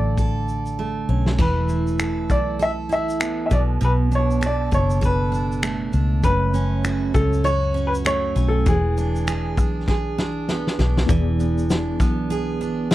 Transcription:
Already playing: A1 D3 A3 A4 D5
0.17 A4, kick, shaker
0.48 shaker
0.66 shaker
0.79 A3
1.09 B1 C#4
1.26 snare
1.38 E1 E3 B4, kick, splash
1.69 E4, shaker
1.87 shaker
1.99 A4, finger snap, shaker
2.30 B1 E4 D5, finger snap, kick, shaker
2.59 A4 E5, shaker
2.89 E4 E5, shaker
3.09 shaker
3.20 B3, finger snap, shaker
3.46 E5
3.51 B1 B2 D5, kick, shaker
3.81 B1 B2 B4, shaker
4.11 D4 C#5, shaker
4.31 shaker
4.41 A4, finger snap, shaker
4.46 D5
4.71 F#1 D4 C#5, kick, shaker
4.90 shaker
5.01 A4, kick, shaker
5.05 B4
5.32 D4, shaker
5.52 shaker
5.63 A3, finger snap, shaker
5.93 C#2 D4, shaker
6.24 F#1 F#2 B4, kick, shaker
6.54 C#4, shaker
6.84 F#4, finger snap, shaker
7.14 C#2 C#4 A4, finger snap, kick, shaker
7.33 shaker
7.44 F#4 C#5, shaker
7.74 C#4, shaker
7.87 B4
7.94 shaker
8.05 A3 C#5, finger snap, shaker
8.36 B1 C#4, shaker
8.48 A4
8.66 E1 E3 G#4, kick, shaker
8.98 D4, shaker
9.16 shaker
9.27 G#4, finger snap, shaker
9.57 B1 D4, kick, shaker
9.88 G#4, kick, snare
10.18 D4, snare
10.48 B3, snare
10.67 snare
10.79 B1 D4, snare
10.97 snare
11.06 E1 E3 B3 E4 G#4, kick, shaker
11.11 D5
11.40 B3, shaker
11.58 shaker
11.70 D4, snare, shaker
12.00 B1 B3, kick, snare, shaker
12.30 G#4, shaker
12.61 D4, shaker
12.91 B3, snare, shaker

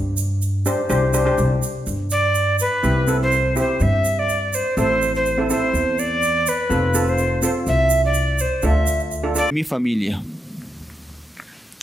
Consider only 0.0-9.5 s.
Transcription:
Already playing: G2
0.17 shaker
0.42 shaker
0.66 D4 G4 C5, shaker
0.89 C2 D4 G4 C5, shaker
1.14 D4 G4 C5, shaker
1.25 D4 G4 C5
1.38 C2, shaker
1.63 shaker
1.87 G2, shaker
2.11 D5, shaker
2.35 shaker
2.59 B4, shaker
2.83 C2 C4 E4 G4, shaker
3.08 C4 E4 A4, shaker
3.22 C5
3.32 shaker
3.56 C4 E4 G4 C5, shaker
3.80 G2 E5, shaker
4.05 shaker
4.19 D5
4.29 shaker
4.53 C5, shaker
4.77 A1 C4 E4 A4 C5, shaker
5.02 shaker
5.14 C5, shaker
5.26 shaker
5.37 C4 E4 A4
5.50 C4 E4 A4 C5, shaker
5.74 E2, shaker
5.99 D5, shaker
6.22 shaker
6.47 B4, shaker
6.69 F1 C4 F4 A4, shaker
6.94 C4 F4 A4, shaker
7.07 C5, shaker
7.18 shaker
7.42 C4 F4 A4 C5, shaker
7.67 C2 E5, shaker
7.90 shaker
8.05 D5
8.14 shaker
8.38 C5, shaker
8.62 D2 D4 F4 A4 E5, shaker
8.87 shaker
9.00 shaker
9.11 shaker
9.23 D4 F4 A4
9.35 D4 F4 A4 D5, shaker

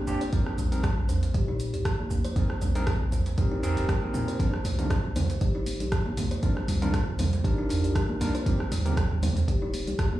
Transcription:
0.07 G1 C4 D4 F4 G4, djembe slap, shaker
0.21 C5, closed hi-hat, shaker
0.33 C4 D#4 G#4 A#4, kick, closed hi-hat, djembe tone, shaker
0.46 cross-stick
0.58 A#1 G3, closed hi-hat, djembe tone, shaker
0.72 C4 D#4 G#4 A#4, closed hi-hat, shaker
0.84 C4, kick, cross-stick, closed hi-hat, shaker
0.97 A#1
1.09 C5, closed hi-hat, djembe bass, shaker
1.23 closed hi-hat, djembe slap, shaker
1.34 A#2 G4, kick, closed hi-hat, shaker
1.48 D#4
1.60 closed hi-hat, shaker
1.74 A#1 G4, closed hi-hat, shaker
1.85 kick, cross-stick, closed hi-hat, shaker
1.99 A#3
2.10 A#1, djembe tone, shaker
2.25 C5, closed hi-hat, shaker
2.36 C4 D#4 G#4 A#4, kick, closed hi-hat, djembe tone, shaker
2.50 cross-stick
2.62 A#1 G3, closed hi-hat, djembe tone, shaker
2.75 C4 D#4 G#4 A#4, closed hi-hat, djembe slap, shaker
2.87 C4, kick, cross-stick, closed hi-hat, shaker
3.01 A#1
3.12 C5, kick, closed hi-hat, djembe tone, djembe bass, shaker
3.26 closed hi-hat, djembe slap, shaker
3.38 A#2 C4 D#4 G4 G#4 A#4, kick, closed hi-hat, shaker
3.51 D#4
3.63 C4 D#4 G#4 A#4, closed hi-hat, djembe slap, djembe bass, shaker
3.77 F1 G4, closed hi-hat, shaker
3.89 kick, cross-stick, closed hi-hat, shaker
4.02 A#3
4.14 A#2, djembe slap, shaker
4.28 C5, closed hi-hat, shaker
4.39 C4 D4 D#4 F4 A#4, kick, closed hi-hat, djembe tone, low conga, shaker
4.54 cross-stick
4.65 C2 G3, open hi-hat, djembe tone, shaker
4.79 D4 D#4 F4 A#4, closed hi-hat, mid tom, high conga, shaker
4.90 C4, kick, cross-stick, closed hi-hat, shaker
5.04 C2
5.16 C5, open hi-hat, mid tom, high conga, djembe bass, low conga, shaker
5.29 closed hi-hat, djembe slap, shaker
5.41 G1 G4, kick, closed hi-hat, high conga, shaker
5.55 D#4
5.66 open hi-hat, high conga, shaker
5.80 C2 G4, closed hi-hat, low conga, shaker
5.92 kick, cross-stick, closed hi-hat, shaker
6.06 A#3, high conga
6.17 C2, open hi-hat, mid tom, djembe tone, shaker
6.31 C5, closed hi-hat, shaker
6.43 C4 D4 D#4 F4 A#4, kick, closed hi-hat, low conga, shaker
6.57 cross-stick
6.68 C2 G3, open hi-hat, djembe tone, shaker
6.82 D4 D#4 F4 A#4, closed hi-hat, mid tom, djembe slap, shaker
6.94 C4, kick, cross-stick, closed hi-hat, shaker
7.08 C2
7.19 C5, open hi-hat, mid tom, high conga, djembe tone, djembe bass, low conga, shaker
7.33 closed hi-hat, djembe slap, shaker
7.44 G1 D4 D#4 F4 G4 A#4, kick, closed hi-hat, shaker
7.58 D#4
7.69 open hi-hat, djembe slap, djembe bass, shaker
7.84 C2 G4, closed hi-hat, shaker
7.95 kick, cross-stick, closed hi-hat, shaker
8.09 A#3, high conga
8.21 C2 D4 D#4 F4 A#4, open hi-hat, djembe slap, high conga, shaker
8.35 C5, closed hi-hat, shaker
8.46 C4 D#4 G4 A#4, kick, closed hi-hat, djembe tone, low conga, shaker
8.60 cross-stick
8.71 D#2 G3, open hi-hat, djembe tone, shaker
8.85 C4 D#4 G4 A#4, closed hi-hat, mid tom, high conga, shaker
8.97 C4, kick, cross-stick, closed hi-hat, shaker
9.11 D#2
9.23 C5, open hi-hat, mid tom, high conga, djembe bass, low conga, shaker
9.36 closed hi-hat, djembe slap, shaker
9.48 D#1 G4, kick, closed hi-hat, high conga, shaker
9.62 D#4
9.74 open hi-hat, high conga, shaker
9.87 D#2 G4, closed hi-hat, low conga, shaker
9.99 kick, cross-stick, closed hi-hat, shaker
10.12 A#3, high conga

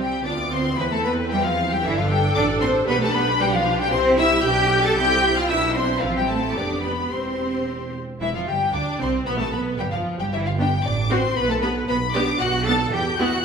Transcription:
Already playing: C2 G3 C4 G4
0.00 G5
0.24 D2 B3 D4 F4 D5 D6
0.52 C4 C5 C6
0.77 E2 B3 C4 E4 B4 B5
0.91 A3 A4 A5
1.04 B3 B4 B5
1.29 G3 E4 G4 G5
1.43 F3 F4 F5
1.70 G3 G4 G5
1.82 G1 E3 D4 E4 A4 E5
1.96 F3 F4 F5
2.09 G3 G4 G5
2.35 A1 D4 D5 D6
2.62 C4 C5 C6
2.86 B1 B3 D4 G4 B4 B5
3.00 A3 A4 A5
3.13 B3 B4 B5
3.39 G3 G4 G5
3.51 F3 F4 F5
3.79 G3 G4 G5
3.91 C2 C4 E4 G4 C5 C6
4.18 E4 E5 E6
4.44 B1 D4 G4 G5 G6
4.84 A4 A5 A6
4.97 C2 C4 E4 G4 G5 G6
5.36 F4 F5 F6
5.49 B1 D4 E4 E5 E6
5.75 C4 C5 C6
6.02 A1 F3 C4 F4 F5
6.16 G3 G4 G5
6.28 A3 A4 A5
6.55 F1 B3 D4 G4 D5 D6
6.83 B3 B4 B5
7.10 E1 C4 G4 C5 C6
8.20 E1 E3 E4 E5
8.33 F1 F3 F4 F5
8.46 G1 G3 G4 G5
8.73 D2 D4 D5 D6
8.98 C2 C4 C5 C6
9.26 B1 B3 B4 B5
9.39 A1 A3 A4 A5
9.52 B1 B3 B4 B5
9.78 G1 G3 G4 G5
9.90 F1 F3 F4 F5
10.18 G1 G3 G4 G5
10.31 G1 E3 E4 E5
10.45 F3 F4 F5
10.58 G3 B3 D4 G4 G5
10.84 A1 D4 D5 D6
11.10 C4 F#4 C5 C6
11.35 B1 B3 B4 B5
11.49 A3 A4 A5
11.61 B3 G4 B4 B5
11.87 B1 B3 B4 B5
12.13 B3 D4 G4 D5 D6
12.39 B1 F#4 F#5 F#6
12.65 B3 D4 A4 A5 A6
12.92 E2 G4 G5 G6
13.19 B3 E4 F#4 F#5 F#6

